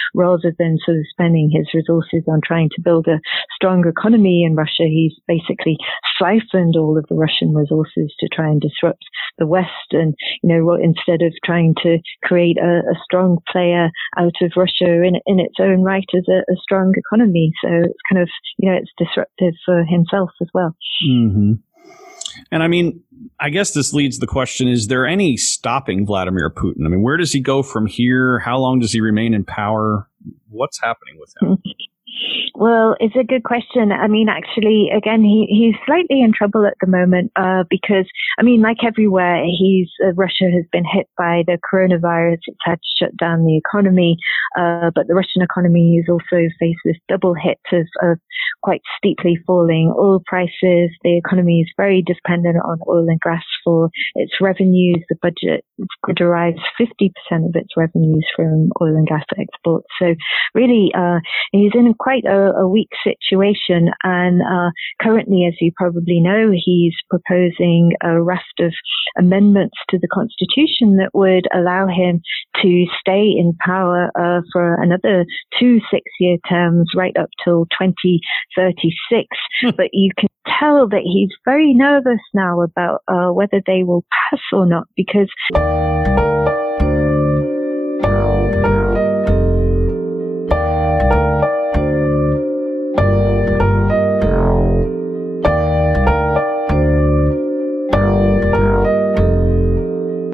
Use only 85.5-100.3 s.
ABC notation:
X:1
M:4/4
L:1/16
Q:"Swing 16ths" 1/4=97
K:Gm
V:1 name="Upright piano"
d4 B2 d6 z4 | d4 B2 e6 z4 | d4 B2 d6 z4 | d4 B2 e6 z4 |
d4 B2 d6 z4 | d4 B2 e6 z4 |]
V:2 name="Vibraphone"
[EBdfg]8 [D^Fc]8 | [G,B,FGB]8 [F,CEGA]8 | [EBdfg]8 [D^Fc]8 | [G,B,FGB]8 [F,CEGA]8 |
[EBdfg]8 [D^Fc]8 | [G,B,FGB]8 [F,CEGA]8 |]
V:3 name="Upright bass" clef=bass
E,,3 C,, D,,2 z2 D,,4 z4 | G,,,3 F,,, G,,,2 z2 F,,,4 z4 | E,,3 C,, D,,2 z2 D,,4 z4 | G,,,3 F,,, G,,,2 z2 F,,,4 z4 |
E,,3 C,, D,,2 z2 D,,4 z4 | G,,,3 F,,, G,,,2 z2 F,,,4 z4 |]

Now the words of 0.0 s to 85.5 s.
rather than sort of spending his resources on trying to build a strong economy in Russia, he's basically siphoned all of the Russian resources to try and disrupt the West. And, you know, instead of trying to create a, a strong player out of Russia in, in its own right as a, a, strong economy. So it's kind of, you know, it's disruptive for himself as well. Mm-hmm. And I mean, I guess this leads the question is there any stopping Vladimir Putin? I mean, where does he go from here? How long does he remain in power? What's happening with him? Well, it's a good question. I mean, actually, again, he, he's slightly in trouble at the moment uh, because, I mean, like everywhere, he's uh, Russia has been hit by the coronavirus. It's had to shut down the economy, uh, but the Russian economy is also faced with double hit of, of quite steeply falling oil prices. The economy is very dependent on oil and gas for its revenues. The budget derives 50% of its revenues from oil and gas exports. So really, uh, he's in quite a, a weak situation. And uh, currently, as you probably know, he's proposing a raft of amendments to the constitution that would allow him to stay in power uh, for another two six-year terms, right up till 2036. Hmm. but you can tell that he's very nervous now about uh, whether they will pass or not because